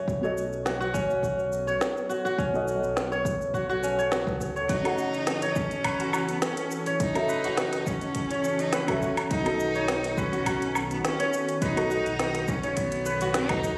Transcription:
Already playing: analog synth pad F#3 C#4 A4, kora C#4 F#4
0.08 analog synth bass B1, kick, shaker
0.21 synth stab B3 F#4 A4 D#5, kora C#5, shaker
0.38 shaker
0.53 shaker
0.60 analog synth pad B3
0.66 kora F#4, snare, shaker
0.81 kora F#4, shaker
0.94 kora C#4, kick, shaker
1.10 shaker
1.23 kick, shaker
1.39 shaker
1.52 shaker
1.67 kora C#5, shaker
1.81 snare, shaker
1.97 shaker
2.09 kora F#4, shaker
2.25 kora F#4, shaker
2.38 analog synth bass B1, kora C#4, kick, shaker
2.54 synth stab B3 F#4 A4 D#5, shaker
2.68 shaker
2.83 analog synth bass B1, shaker
2.97 snare, shaker
3.12 kora C#5, snare, shaker
3.25 kick, shaker
3.41 shaker
3.54 kora F#4, kick, shaker
3.69 kora F#4, shaker
3.83 kora C#4, shaker
3.99 kora C#5, shaker
4.12 kora F#4, snare, shaker
4.27 analog synth bass C#2, kick, shaker
4.41 kick, shaker
4.56 kora C#5, shaker
4.69 analog synth bass F#1, analog synth pad E3, cello D#4, kora F#4, kick, closed hi-hat, shaker
4.83 synth stab C#4 F#4 A4 F#5, closed hi-hat, low woodblock, shaker
4.98 shaker
5.14 analog synth pad C#4, shaker
5.27 snare, closed hi-hat, shaker
5.42 kora C#5, closed hi-hat, shaker
5.56 cello C#4, analog synth pad F#4, kick, shaker
5.71 closed hi-hat, shaker
5.84 kora B4, kick, closed hi-hat, low woodblock, shaker
6.00 kora F#4, closed hi-hat, shaker
6.13 kora F#4, low woodblock, shaker
6.29 cello B3, closed hi-hat, shaker
6.42 cello C#4, snare, closed hi-hat, shaker
6.57 closed hi-hat, shaker
6.71 shaker
6.86 kora C#5, closed hi-hat, shaker
7.00 analog synth bass F#1, cello D#4, kick, closed hi-hat, shaker
7.14 synth stab C#4 F#4 A4 E5, closed hi-hat, low woodblock, shaker
7.29 kora B4, shaker
7.44 analog synth bass F#1, kora F#4, closed hi-hat, shaker
7.57 kora F#4, snare, closed hi-hat, shaker
7.73 snare, closed hi-hat, shaker
7.87 cello C#4, kick, shaker
8.01 closed hi-hat, shaker
8.15 kick, closed hi-hat, shaker
8.31 kora C#5, closed hi-hat, shaker
8.44 shaker
8.59 cello D#4, closed hi-hat, shaker
8.73 cello C#4, kora B4, snare, closed hi-hat, shaker
8.87 synth stab C#4 F#4 A4 E5, kora F#4, kick, closed hi-hat, low woodblock, shaker
9.02 kora F#4, kick, shaker
9.17 closed hi-hat, low woodblock, shaker
9.30 analog synth bass B1, analog synth pad D#3, cello D#4, kick, closed hi-hat, shaker
9.42 analog synth pad B3, synth stab B3 F#4
9.46 synth stab A4 D#5, closed hi-hat, low woodblock, shaker
9.60 shaker
9.75 kora C#5, shaker
9.88 snare, closed hi-hat, shaker
10.04 closed hi-hat, shaker
10.18 cello C#4, kora B4, kick, shaker
10.33 kora F#4, closed hi-hat, shaker
10.46 kora F#4, kick, closed hi-hat, low woodblock, shaker
10.62 closed hi-hat, shaker
10.75 low woodblock, shaker
10.91 cello B3, closed hi-hat, shaker
11.05 cello C#4, snare, closed hi-hat, shaker
11.20 kora C#5, closed hi-hat, shaker
11.33 shaker
11.49 closed hi-hat, shaker
11.62 analog synth bass B1, cello D#4, kora B4, kick, closed hi-hat, shaker
11.76 synth stab B3 F#4 A4 D#5, kora F#4, closed hi-hat, low woodblock, shaker
11.91 kora F#4, shaker
12.06 analog synth bass B1, closed hi-hat, shaker
12.19 snare, closed hi-hat, shaker
12.35 snare, closed hi-hat, shaker
12.48 cello C#4, kick, shaker
12.63 kora C#5, closed hi-hat, shaker
12.77 cello B3, kick, closed hi-hat, shaker
12.92 closed hi-hat, shaker
13.06 kora B4, shaker
13.21 kora F#4, closed hi-hat, shaker
13.34 cello D#4, kora F#4, snare, closed hi-hat, shaker
13.49 analog synth bass D#2, synth stab B3 F#4 A4 D#5, kick, closed hi-hat, low woodblock, shaker
13.64 kick, shaker

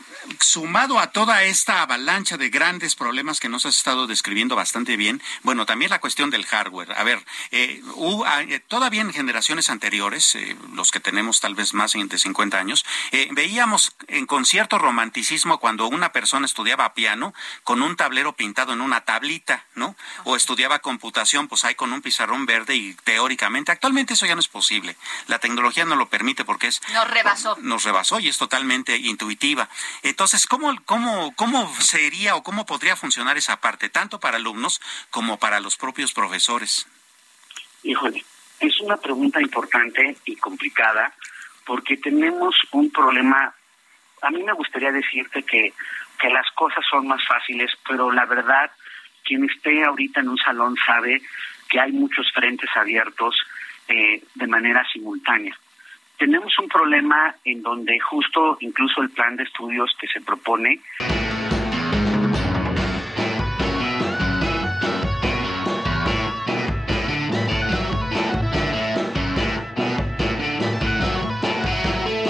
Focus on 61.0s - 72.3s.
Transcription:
61.08 overdriven electric guitar A2, transistor combo organ F#4 A4 C#5, kick, snare, ride
61.28 transistor combo organ F#4 A4 C#5, ride
61.49 transistor combo organ F#4 A4 C#5, kick, snare, ride, tambourine
61.70 overdriven electric guitar E2, transistor combo organ F#4 A4 C#5, ride
61.90 overdriven electric guitar G#2, transistor combo organ F#4 A4 C#5, kick, snare
62.04 snare
62.11 transistor combo organ F#4 A4 C#5, high tom
62.24 high tom
62.33 overdriven electric guitar F#2, transistor combo organ F#4 A4 C#5, kick, mid tom, tambourine
62.44 mid tom
62.53 transistor combo organ F#4 A4 C#5, floor tom
62.65 floor tom
62.74 overdriven electric guitar F#2, transistor combo organ F#4 A4 C#5, kick, snare, crash
62.95 transistor combo organ F#4 A4 C#5, muted overdriven electric guitar stroke
63.17 overdriven electric guitar A2, transistor combo organ F#4 A4 B4, snare, open hi-hat
63.38 transistor combo organ F#4 A4 C#5, lead electric guitar B4, muted overdriven electric guitar stroke, kick
63.58 overdriven electric guitar F#2, transistor combo organ F#4 A4 C#5, kick, snare, open hi-hat
63.63 lead electric guitar C#5
63.79 overdriven electric guitar B2, transistor combo organ F#4 A4 C#5
63.84 lead electric guitar E5
63.98 overdriven electric guitar F#2, transistor combo organ F#4 A4 C#5, snare, open hi-hat
64.05 lead electric guitar F#5
64.19 overdriven electric guitar F#2, transistor combo organ F#4 A4 C#5, kick
64.41 overdriven electric guitar E3, transistor combo organ F#4 A4 C#5, lead electric guitar E5, kick, snare, open hi-hat
64.61 overdriven electric guitar F#2, transistor combo organ F#4 A4 C#5, lead electric guitar F#5
64.81 overdriven electric guitar F#2, transistor combo organ F#4 A4 C#5, snare, open hi-hat
64.86 lead electric guitar E5
65.01 overdriven electric guitar F#2, transistor combo organ F#4 A4 C#5, lead electric guitar C#5, kick
65.22 overdriven electric guitar B2, transistor combo organ F#4 A4 C#5, lead electric guitar C#5, kick, snare, open hi-hat
65.44 overdriven electric guitar F#2, transistor combo organ F#4 A4 C#5
65.61 transistor combo organ F#4 A4 C#5, muted overdriven electric guitar stroke
65.65 snare, open hi-hat
65.85 overdriven electric guitar E2, transistor combo organ F#4 A4 C#5, kick
66.04 overdriven electric guitar A2, transistor combo organ E4 A4 E5, kick, snare, open hi-hat
66.23 transistor combo organ E4 A4 E5
66.28 muted overdriven electric guitar stroke
66.46 overdriven electric guitar B2, transistor combo organ E4 A4 E5, snare, open hi-hat
66.67 transistor combo organ E4 A4 E5, muted overdriven electric guitar stroke, kick
66.88 overdriven electric guitar A2, transistor combo organ E4 A4 E5, kick, snare, open hi-hat
67.08 overdriven electric guitar D3, transistor combo organ E4 A4 E5
67.29 overdriven electric guitar A2, transistor combo organ E4 A4 E5, lead electric guitar B5, snare, open hi-hat
67.48 overdriven electric guitar A2, transistor combo organ E4 A4, lead electric guitar A5, kick
67.52 transistor combo organ E5
67.61 lead electric guitar F#5
67.70 overdriven electric guitar F#3, transistor combo organ E4 A4, kick, snare, open hi-hat
67.75 transistor combo organ E5, lead electric guitar E5
67.90 overdriven electric guitar A2, transistor combo organ E4, lead electric guitar C#5, kick
67.95 transistor combo organ A4 C#5
68.01 lead electric guitar B4
68.12 overdriven electric guitar A2, transistor combo organ E4 A4 E5, snare, open hi-hat
68.16 lead electric guitar A4
68.28 overdriven electric guitar A2, lead electric guitar F#4
68.34 transistor combo organ E4 A4 E5, kick
68.42 lead electric guitar E4
68.53 overdriven electric guitar D3, transistor combo organ E4 A4 E5, lead electric guitar E4, kick, snare, open hi-hat
68.72 overdriven electric guitar A2, transistor combo organ E4 A4 E5
68.92 transistor combo organ E4 A4 E5, muted overdriven electric guitar stroke, open hi-hat
68.96 snare
69.12 overdriven electric guitar F#2, transistor combo organ E4 A4 E5, kick
69.35 overdriven electric guitar A2, transistor combo organ E4 A4 E5, kick, snare, open hi-hat
69.56 transistor combo organ E4 A4 E5, muted overdriven electric guitar stroke
69.76 overdriven electric guitar B2, transistor combo organ E4 A4 E5, snare, open hi-hat
69.98 transistor combo organ E4 A4 E5, muted overdriven electric guitar stroke, kick
70.19 overdriven electric guitar A2, transistor combo organ E4 A4 E5, kick, snare, open hi-hat
70.39 overdriven electric guitar D3, transistor combo organ E4 A4 E5
70.60 overdriven electric guitar A2, transistor combo organ E4 A4, lead electric guitar B5, snare, open hi-hat
70.64 transistor combo organ E5
70.73 lead electric guitar A5
70.81 overdriven electric guitar A2, transistor combo organ E4 A4, kick
70.86 transistor combo organ E5, lead electric guitar F#5
71.00 overdriven electric guitar F#3, transistor combo organ E4, lead electric guitar E5, kick, snare, open hi-hat
71.05 transistor combo organ A4 C#5
71.16 lead electric guitar C#5
71.23 overdriven electric guitar A2, transistor combo organ E4 A4 B4
71.30 lead electric guitar B4
71.42 overdriven electric guitar A2, transistor combo organ E4 A4 E5, lead electric guitar A4, snare, open hi-hat
71.59 transistor combo organ E4 A4, lead electric guitar F#4
71.64 overdriven electric guitar F#3, transistor combo organ E5, kick
71.73 lead electric guitar E4
71.83 transistor combo organ E4 A4 E5, lead electric guitar E4, kick, snare, open hi-hat
72.03 overdriven electric guitar A3, transistor combo organ E4 A4 E5
72.25 transistor combo organ E4, snare, open hi-hat

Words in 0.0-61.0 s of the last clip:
sumado a toda esta avalancha de grandes problemas que nos has estado describiendo bastante bien, bueno, también la cuestión del hardware. A ver, eh, ah, eh, todavía en generaciones anteriores, eh, los que tenemos tal vez más de 50 años, veíamos en concierto romanticismo cuando una persona estudiaba piano con un tablero pintado en una tablita, ¿no? O estudiaba computación, pues ahí con un pizarrón verde y teóricamente. Actualmente eso ya no es posible. La tecnología no lo permite porque es... Nos rebasó. Nos rebasó y es totalmente intuitiva. Entonces, ¿cómo, cómo, ¿cómo sería o cómo podría funcionar esa parte, tanto para alumnos como para los propios profesores? Híjole, es una pregunta importante y complicada porque tenemos un problema. A mí me gustaría decirte que, que las cosas son más fáciles, pero la verdad, quien esté ahorita en un salón sabe que hay muchos frentes abiertos eh, de manera simultánea. Tenemos un problema en donde justo incluso el plan de estudios que se propone